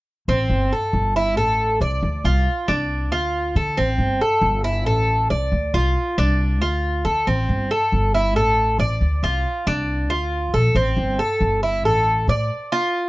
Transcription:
0.28 0.49 A1 medium
0.28 0.71 C4 medium
0.49 0.71 G1 medium
0.73 1.15 A4 medium
0.93 1.37 G1 medium
1.16 1.37 E4 medium
1.37 1.79 A1 medium
1.37 1.80 A4 medium
1.81 2.02 C2 medium
1.81 2.24 D5 medium
2.03 2.24 D2 medium
2.24 2.45 C2 medium
2.24 2.67 F4 medium
2.68 3.12 C2 medium
2.68 3.11 D4 medium
3.12 3.53 D2 medium
3.12 3.54 F4 medium
3.55 3.76 D3 medium
3.55 3.77 A4 medium
3.77 3.98 A1 medium
3.77 4.20 C4 medium
3.98 4.20 G1 medium
4.21 4.64 A4 medium
4.41 4.86 G1 medium
4.64 4.86 E4 medium
4.86 5.28 A1 medium
4.86 5.29 A4 medium
5.30 5.51 C2 medium
5.30 5.73 D5 medium
5.52 5.73 D2 medium
5.74 5.95 C2 medium
5.74 6.16 F4 medium
6.18 6.61 C2 medium
6.18 6.60 D4 medium
6.61 7.02 D2 medium
6.61 7.04 F4 medium
7.05 7.25 D3 medium
7.05 7.26 A4 medium
7.27 7.48 A1 medium
7.27 7.69 C4 medium
7.49 7.69 G1 medium
7.71 8.13 A4 medium
7.92 8.36 G1 medium
8.14 8.35 E4 medium
8.36 8.77 A1 medium
8.36 8.78 A4 medium
8.79 9.00 A1 medium
8.79 9.22 D5 medium
9.01 9.22 D2 medium
9.23 9.44 C2 medium
9.23 9.66 F4 medium
9.67 10.10 C2 medium
9.67 10.09 D4 medium
10.10 10.52 D2 medium
10.10 10.52 F4 medium
10.54 10.74 A#1 medium
10.54 10.75 A4 medium
10.75 10.96 A1 medium
10.75 11.18 C4 medium
10.97 11.18 G1 medium
11.19 11.61 A4 medium
11.40 11.85 G1 medium
11.63 11.84 E4 medium
11.85 12.26 A1 medium
11.85 12.27 A4 medium
12.28 12.49 A2 medium
12.28 12.71 D5 medium
12.72 13.09 F4 medium

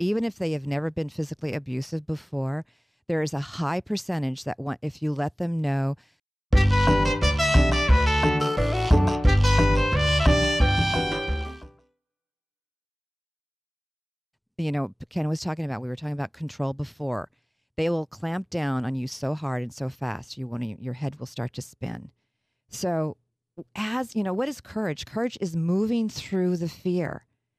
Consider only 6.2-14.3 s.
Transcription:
6.53 7.07 G1 loud
6.53 6.62 G4 medium
6.53 bombo low medium
6.53 cowbell medium
6.53 long guiro medium
6.71 7.02 B4 medium
6.87 7.11 D4 medium
6.87 7.11 G4 medium
6.87 7.11 B4 medium
6.87 bombo rim medium
6.87 high conga medium
6.87 short guiro medium
7.05 7.13 C5 medium
7.05 short guiro medium
7.21 7.49 D2 medium
7.21 7.30 D5 loud
7.21 cowbell medium
7.21 long guiro medium
7.39 7.70 E5 loud
7.54 7.68 B1 medium
7.54 7.79 D4 medium
7.54 7.79 G4 medium
7.54 7.79 D5 medium
7.54 bombo low medium
7.54 bombo rim medium
7.54 high conga medium
7.54 low timbale medium
7.54 short guiro medium
7.71 7.91 D5 loud
7.71 bombo rim medium
7.71 short guiro medium
7.89 8.43 D2 loud
7.89 8.06 B4 loud
7.89 bombo low medium
7.89 cowbell medium
7.89 long guiro medium
8.07 8.38 A4 medium
8.23 8.47 D4 medium
8.23 8.46 F#4 medium
8.23 8.47 A4 medium
8.23 bombo rim medium
8.23 high conga medium
8.23 short guiro medium
8.40 8.56 A4 loud
8.40 short guiro medium
8.57 8.84 A1 loud
8.57 8.75 D4 loud
8.57 cowbell medium
8.57 long guiro medium
8.73 8.90 F#4 loud
8.91 9.04 F#2 medium
8.91 9.14 D4 medium
8.91 9.14 F#4 medium
8.91 9.15 A4 loud
8.91 bombo low medium
8.91 bombo rim medium
8.91 high conga medium
8.91 low conga medium
8.91 low timbale medium
8.91 short guiro medium
9.07 bombo rim medium
9.07 short guiro medium
9.24 9.79 G1 loud
9.24 9.34 G4 medium
9.24 bombo low medium
9.24 cowbell medium
9.24 long guiro medium
9.44 9.74 B4 medium
9.58 9.82 D4 medium
9.58 9.82 G4 medium
9.58 9.82 B4 medium
9.58 bombo rim medium
9.58 high conga medium
9.58 short guiro medium
9.75 9.97 C5 medium
9.75 short guiro medium
9.92 10.19 D2 loud
9.92 cowbell medium
9.92 long guiro medium
9.96 10.19 D5 loud
10.20 10.28 E5 medium
10.25 10.40 B1 medium
10.25 10.50 D4 medium
10.25 10.50 G4 medium
10.25 10.60 D5 loud
10.25 10.50 D5 medium
10.25 bombo low medium
10.25 bombo rim medium
10.25 high conga medium
10.25 short guiro medium
10.43 short guiro medium
10.59 11.14 G1 medium
10.59 11.58 G5 loud
10.59 bombo low medium
10.59 cowbell medium
10.59 long guiro medium
10.78 high conga medium
10.78 low conga medium
10.93 11.18 D4 medium
10.93 11.13 F#4 medium
10.93 11.18 G4 medium
10.93 11.19 B4 medium
10.93 bombo rim medium
10.93 high conga medium
10.93 short guiro medium
11.11 11.44 G4 medium
11.11 high timbale loud
11.11 short guiro medium
11.28 11.55 D2 loud
11.28 cowbell medium
11.28 high timbale medium
11.28 long guiro medium
11.45 11.80 G4 loud
11.45 low timbale medium
11.61 11.76 B1 medium
11.61 11.85 D4 medium
11.61 11.86 G4 medium
11.61 11.86 B4 loud
11.61 bombo low medium
11.61 bombo rim medium
11.61 high conga medium
11.61 low conga medium
11.61 short guiro medium
11.79 11.96 B4 medium
11.79 bombo rim medium
11.79 low timbale medium
11.79 short guiro medium

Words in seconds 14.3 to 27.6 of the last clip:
you know, Ken was talking about, we were talking about control before. They will clamp down on you so hard and so fast, you want to, your head will start to spin. So, as you know, what is courage? Courage is moving through the fear,